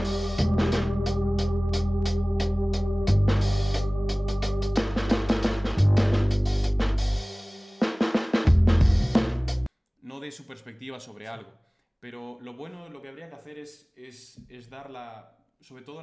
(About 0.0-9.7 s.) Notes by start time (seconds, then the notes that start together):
Already playing: E1 G3 G4
0.05 open hi-hat
0.38 E1, closed hi-hat
0.58 snare
0.72 snare, closed hi-hat
1.06 closed hi-hat
1.39 closed hi-hat
1.73 closed hi-hat
2.06 closed hi-hat
2.40 closed hi-hat
2.73 closed hi-hat
3.07 G1, closed hi-hat
3.28 snare
3.41 open hi-hat
3.74 closed hi-hat
4.09 closed hi-hat
4.28 closed hi-hat
4.42 closed hi-hat
4.62 closed hi-hat
4.76 snare, closed hi-hat
4.96 snare
5.10 snare, closed hi-hat
5.29 snare, closed hi-hat
5.43 snare, closed hi-hat
5.65 snare
5.77 G1, closed hi-hat
5.97 snare, closed hi-hat
6.13 snare
6.31 closed hi-hat
6.45 open hi-hat
6.64 closed hi-hat
6.79 snare
6.98 open hi-hat
7.81 snare
8.00 snare
8.14 snare
8.33 snare
8.47 E1, kick, closed hi-hat
8.67 snare
8.81 kick, open hi-hat
9.01 B1
9.15 snare, closed hi-hat
9.48 closed hi-hat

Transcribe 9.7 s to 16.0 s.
no dé su perspectiva sobre algo. Pero lo bueno, lo que habría que hacer es, es, es dar la, sobre todo